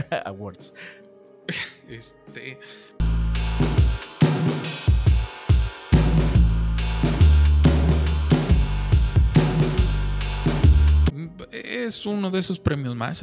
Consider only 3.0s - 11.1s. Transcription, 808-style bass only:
Already playing: A1
5.92 A1
6.35 A1
7.20 D2
8.31 E1
8.49 G1
9.78 G1
10.64 D2

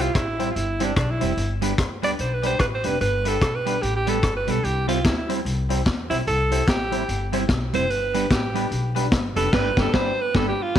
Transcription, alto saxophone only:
0.01 F4
0.15 E4
0.51 F4
0.56 E4
0.83 D4
0.97 D4
1.11 E4
2.04 D5
2.21 C5
2.34 B4
2.47 C5
2.60 B4
2.75 C5
2.87 B4
3.01 B4
3.28 A4
3.55 B4
3.82 G4
3.96 G4
4.09 A4
4.37 B4
4.51 A4
4.64 G4
4.88 F4
5.05 E4
5.18 E4
6.10 E4
6.27 A4
6.69 G4
7.75 C5
7.90 B4
8.31 G4
9.36 A4
9.53 B4
9.80 A4
9.94 C5
10.21 B4
10.36 A4
10.49 G4
10.63 F4

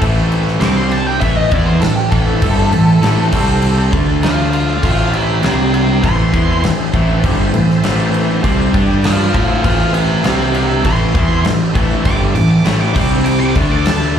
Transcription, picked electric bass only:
0.02 A1
0.61 C2
1.22 A1
1.52 E2
1.82 A1
2.12 A1
2.42 G1
2.71 A1
3.01 A1
3.33 C2
3.93 D2
4.83 A1
5.44 C2
6.04 A1
6.34 E2
6.64 A1
6.94 A1
7.24 G1
7.54 A1
7.84 A1
8.44 C2
8.74 G2
9.34 A2
9.64 A1
10.25 C2
10.84 A1
11.15 E2
11.44 A1
11.75 A1
12.05 G1
12.34 A1
12.66 A1
12.96 C2
13.56 D2

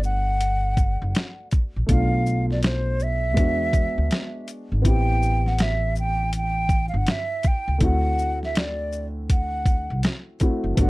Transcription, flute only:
0.05 F#5
1.90 F5
2.52 D5
2.65 C5
3.03 E5
4.88 G5
5.48 F#5
5.62 E5
5.99 G5
6.37 G5
6.89 F5
6.97 F#5
7.11 E5
7.48 G5
7.84 F#5
8.45 E5
8.58 D5
9.31 F#5
10.81 F#5

